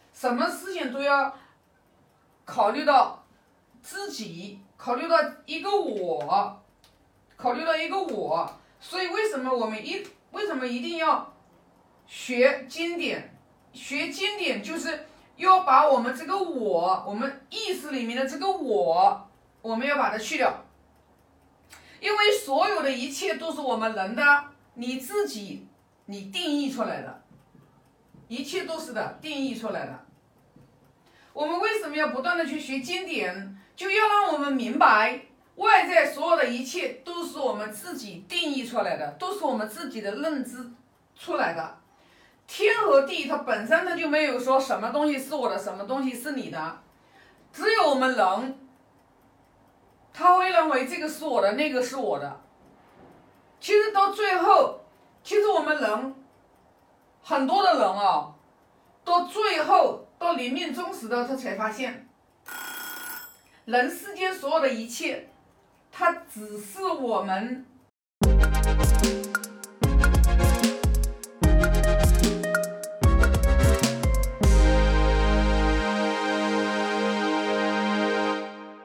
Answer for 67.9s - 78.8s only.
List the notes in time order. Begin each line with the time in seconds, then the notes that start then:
68.22 G#1 G#3 D#4 G4 A#4 C5 G5, kick, closed hi-hat
68.26 C5
68.44 closed hi-hat, high woodblock
68.55 closed hi-hat
68.63 closed hi-hat
68.83 G#1 G#3 D#4 A#4 C5 G5, kick, open hi-hat
68.89 closed hi-hat
68.95 closed hi-hat
68.99 G#3 G4, closed hi-hat
69.04 A#4 C5, snare, closed hi-hat
69.24 closed hi-hat
69.35 closed hi-hat, high woodblock
69.44 closed hi-hat
69.64 closed hi-hat
69.82 A#1 A#3 F4 G#4 C5 C#5 G#5 C6, kick, closed hi-hat
69.86 C#4
70.04 closed hi-hat, high woodblock
70.15 kick, closed hi-hat
70.24 closed hi-hat
70.44 A#1 A#3 F4 C5 C#5 G#5, open hi-hat
70.49 closed hi-hat
70.55 closed hi-hat
70.59 A#3 G#4, closed hi-hat
70.64 C5 C#5, snare, closed hi-hat
70.83 kick, closed hi-hat
70.95 closed hi-hat
71.04 closed hi-hat
71.24 closed hi-hat
71.42 F1 F3 D#4 F4 G#4 D#5 G5, kick, closed hi-hat
71.64 closed hi-hat, high woodblock
71.75 closed hi-hat
71.83 D#5, closed hi-hat
72.03 F1 F3 F4 G#4 D#5 G5, kick, open hi-hat
72.09 closed hi-hat
72.15 closed hi-hat
72.19 F3 D#4, closed hi-hat
72.23 G4 G#4, snare, closed hi-hat
72.43 D#5, closed hi-hat
72.55 closed hi-hat, high woodblock
72.64 closed hi-hat
72.84 closed hi-hat
73.01 C2 C3 A#3 C4 E4 G4 A#4 C#5 E5, kick, closed hi-hat
73.06 C#6
73.23 closed hi-hat, high woodblock
73.34 kick, closed hi-hat
73.43 C#5, closed hi-hat
73.63 C2 C4 G4 A#4 C#5 E5, open hi-hat
73.69 closed hi-hat
73.74 closed hi-hat
73.79 C3 A#3, closed hi-hat
73.83 E4 C#5, snare, closed hi-hat
74.03 C5, kick, closed hi-hat
74.14 closed hi-hat
74.23 closed hi-hat
74.41 G#1 G#3 D#4 G4 A#4 C5 G5, kick, crash
74.47 C5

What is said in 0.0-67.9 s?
什么事情都要考虑到自己，考虑到一个我，考虑到一个我，所以为什么我们一为什么一定要学经典？学经典就是要把我们这个我，我们意识里面的这个我，我们要把它去掉。因为所有的一切都是我们人的，你自己你定义出来的，一切都是的定义出来的。我们为什么要不断的去学经典？就要让我们明白，外在所有的一切都是我们自己定义出来的，都是我们自己的认知出来的。天和地它本身它就没有说什么东西是我的，什么东西是你的，只有我们人。他会认为这个是我的，那个是我的。其实到最后，其实我们人很多的人啊，到最后到临命终时的他才发现，人世间所有的一切，它只是我们